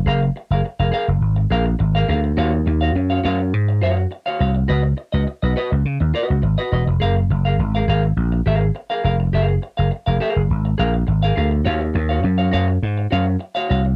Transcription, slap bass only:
\new Staff \with { instrumentName = "Slap bass" } { \clef bass \time 4/4 \key fis \major \tempo 4 = 103 fis,,8 r16 fis,,16 r16 eis,,16 r16 fis,,16 gis,,8 ais,,8 gis,,8 d,8 | dis,8 dis,8 fis,8 fis,8 gis,8 fis,8 r8 bis,,8 | cis,8 r16 cis,16 r16 b,,16 r16 cis,16 cis16 dis,16 r16 cis,16 gis,,16 r16 e,,16 eis,,16 | fis,,8 fis,,8 gis,,8 gis,,8 ais,,8 gis,,8 r8 eis,,8 |
fis,,8 r16 fis,,16 r16 eis,,16 r16 fis,,16 gis,,8 ais,,8 gis,,8 d,8 | dis,8 dis,8 fis,8 fis,8 gis,8 fis,8 r8 bis,,8 | }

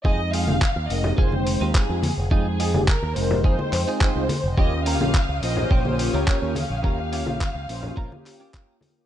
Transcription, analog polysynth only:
\new Staff \with { instrumentName = "Analog polysynth" } { \time 4/4 \key f \minor \tempo 4 = 106 <aes c' ees' g''>8. <aes c' ees' g'>16 r8 <aes c' ees' bes'>8. <aes c' ees' g''>4 <aes c' ees' f'>16 r8 | <aes c' ees' g''>8. <aes c' ees' g'>16 r8 <aes c' ees' bes'>8. <aes c' ees' g''>4 <aes c' ees' f'>16 r8 | <bes des' f' g'>8. <bes des' f' g'>16 r8 <bes des' f' c''>8. <bes des' f' g'>4 <bes des' f' g'>16 r8 | <bes des' f' g'>8. <bes des' f' g'>16 r8 <bes des' f' c''>8. <bes des' f' g'>16 <bes des' f' g'>8 <bes des' f' bes'>8 <bes des' f' g'>16 <bes des' f' g'>16 | }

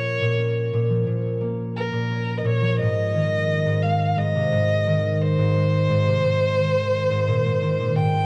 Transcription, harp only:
\new Staff \with { instrumentName = "Harp" } { \clef bass \time 4/4 \key aes \mixolydian \tempo 4 = 87 bes16 bes,16 des'8 bes,16 f16 bes,8 bes8. bes,16 des'8 bes,16 f16 | aes,8 ees8. aes,16 aes8 aes,16 c16 aes,8 ees8. aes,16 | aes8 aes,16 c16 aes,8 ees8. aes,16 bes,16 aes,16 ees16 bes,16 aes,16 aes,16 | }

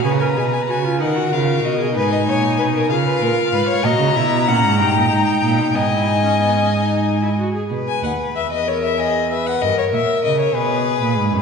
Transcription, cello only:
\new Staff \with { instrumentName = "Cello" } { \clef bass \time 6/8 \key cis \mixolydian \tempo 4. = 63 cis8 b,8 cis8 dis8 cis8 b,8 | gis,8 ais,8 b,8 cis8 ais,8 gis,8 | \key gis \minor ais,16 cis16 b,8 ais,16 gis,16 g,16 ais,16 gis,8 ais,16 b,16 | gis,2~ gis,8 r8 |
b,8 dis,8 e,2 | g,8 ais,8 cis8 b,8. ais,16 gis,16 fis,16 | }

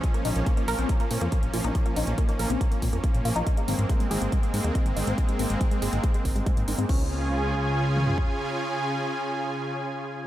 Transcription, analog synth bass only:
\new Staff \with { instrumentName = "Analog synth bass" } { \clef bass \time 4/4 \key des \major \tempo 4 = 140 r8 bes,,16 bes,,16 r8 bes,,16 bes,,16 r8 bes,16 f,16 r16 bes,,16 bes,,16 bes,,16 | r8 bes,,16 bes,,16 r8 bes,,16 bes,,16 r8 bes,16 f,16 r16 bes,,16 bes,,16 bes,,16 | r8 aes,,16 aes,,16 r8 aes,,16 aes,,16 r8 aes,16 ees,16 r16 aes,,16 aes,,16 aes,,16 | r8 aes,,16 aes,,16 r8 aes,,16 aes,,16 r8 aes,,16 aes,,16 r16 aes,16 aes,,16 aes,16 |
des,2. r4 | r1 | }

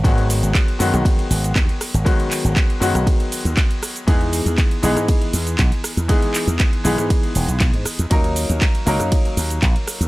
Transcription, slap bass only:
\new Staff \with { instrumentName = "Slap bass" } { \clef bass \time 4/4 \key gis \minor \tempo 4 = 119 gis,,8. gis,,16 r8 fis,16 b,,16 r8 gis,,8 dis,16 r8 gis,,16 | r8. gis,,16 r8 fis,16 b,,16 r8. dis,16 r4 | e,8. e,16 r8 b,,16 gis,16 r8 e,8 b,,16 r8 e,16 | r8. e,16 r8 b,,16 gis,16 r8 e,,16 b,,8 gis,16 r16 e,16 |
dis,8. dis,16 r8 cis,16 fis,16 r8 dis,8 ais,,16 r8 dis,16 | }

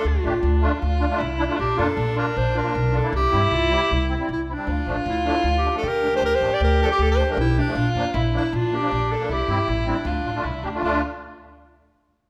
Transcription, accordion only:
\new Staff \with { instrumentName = "Accordion" } { \time 4/4 \key d \minor \tempo 4 = 156 r8 <a d' g'>16 r8. <a d' f'>16 r8. <d' f'>16 <a d' f'>16 r8 <d' e'>16 <a d' f'>16 | r8 <bes d' f'>16 r8. <bes d' f'>16 r8. <d' f'>16 <bes d' f'>16 r8 <d' f'>16 <bes d' e'>16 | r8 <g c' e'>16 r8. <g c' e'>16 r8. <c' e'>16 <g c' e'>16 r8 <c' e'>16 <g c' d'>16 | r8 <f a d'>16 r8. <f a d'>16 r8. <a d'>16 <f a d'>16 r8 <a d'>16 <f a d'>16 |
r8 <f a d'>16 r8. <f a d'>16 r8. <a d'>16 <f a d'>16 r8 <a d'>16 <f a d'>16 | r8 <f bes d'>16 r8. <f bes d'>16 r8. <bes d'>16 <f bes d'>16 r8 <bes d'>16 <f bes d'>16 | r8 <g c' e'>16 r8. <g c' e'>16 r8. <d' f'>16 <a d' f'>16 r8 <d' g'>16 <a d' f'>16 | <a d' f'>8 r2. r8 | }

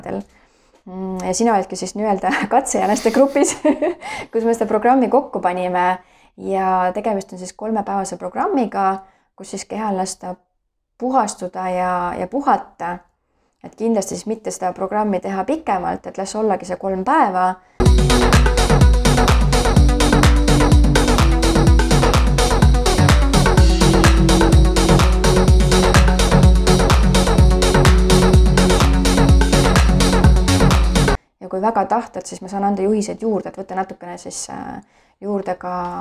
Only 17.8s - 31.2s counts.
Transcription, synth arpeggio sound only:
\new Staff \with { instrumentName = "Synth arpeggio sound" } { \clef bass \time 4/4 \key fis \minor \tempo 4 = 126 b16 b16 b16 b16 b16 b16 b16 b16 b16 b16 b16 b16 b16 b16 b16 b16 | b16 b16 b16 b16 b16 b16 b16 b16 b16 b16 b16 b16 b16 b16 b16 b16 | b16 b16 b16 b16 b16 b16 b16 b16 b16 b16 fis'16 d'16 d''16 cis'16 fis16 fis'16 | fis16 fis16 fis16 fis16 fis16 fis16 fis16 fis16 fis16 fis16 fis16 fis16 fis16 fis16 fis16 fis16 |
fis16 fis16 fis16 fis16 fis16 fis16 fis16 fis16 fis16 fis16 fis16 fis16 fis16 fis16 fis16 fis16 | fis16 fis16 fis16 fis16 fis16 fis16 fis16 fis16 fis16 fis16 fis16 fis16 fis16 fis16 fis16 fis16 | fis16 fis16 fis16 fis16 fis16 fis16 fis16 fis16 fis16 fis16 cis'16 fis16 fis16 fis16 cis'16 fis16 | }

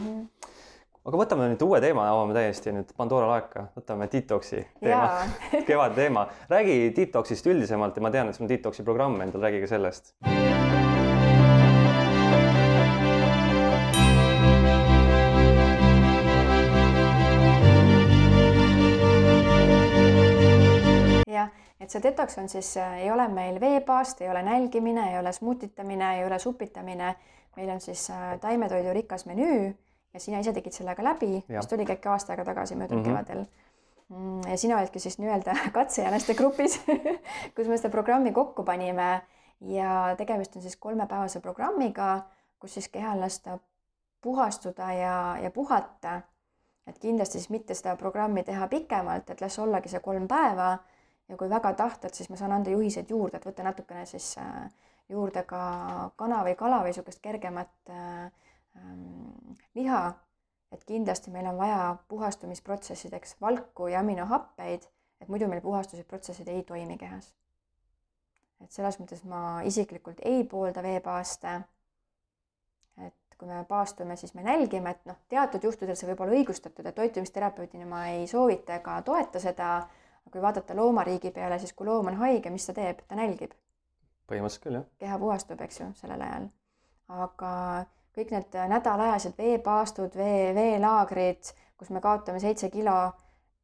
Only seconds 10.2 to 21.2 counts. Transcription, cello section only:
\new Staff \with { instrumentName = "Cello section" } { \clef bass \time 4/4 \key c \mixolydian \tempo 4 = 131 c,1~ | c,2.~ c,8 r8 | c,4 c,4 c,4 c,4 | c,4 c,4 c,4 c,4 |
g,4 g,4 g,4 g,4 | g,4 g,4 g,4 g,4 | }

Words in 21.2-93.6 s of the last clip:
jah, et see detox on siis, äh, ei ole meil veepaast, ei ole nälgimine, ei ole smuutitamine, ei ole supitamine. meil on siis äh, taimetoidu rikas menüü ja sina ise tegid selle ka läbi, mis tuligi äkki aasta aega tagasi möödunud mm -hmm. kevadel ja sina oledki siis nii-öelda katsejäneste grupis kus me seda programmi kokku panime. Ja tegemist on siis kolmepäevase programmiga, kus siis kehal lasta puhastuda ja, ja puhata. et kindlasti siis mitte seda programmi teha pikemalt, et las ollagi see kolm päeva. Ja kui väga tahtad, siis ma saan anda juhiseid juurde, et võtta natukene siis äh, juurde ka kana või kala või niisugust kergemat äh, ähm, liha et kindlasti meil on vaja puhastumisprotsessideks valku ja aminohappeid, et muidu meil puhastusprotsessid ei toimi kehas. et selles mõttes ma isiklikult ei poolda veepaaste. et kui me paastume, siis me nälgime, et noh, teatud juhtudel see võib olla õigustatud ja toitumisterapeudina ma ei soovita ega toeta seda. kui vaadata loomariigi peale, siis kui loom on haige, mis ta teeb, ta nälgib. põhimõtteliselt küll, jah. keha puhastub, eks ju, sellel ajal. aga kõik need nädalajased veepaastud, vee, veelaagrid, kus me kaotame seitse kilo.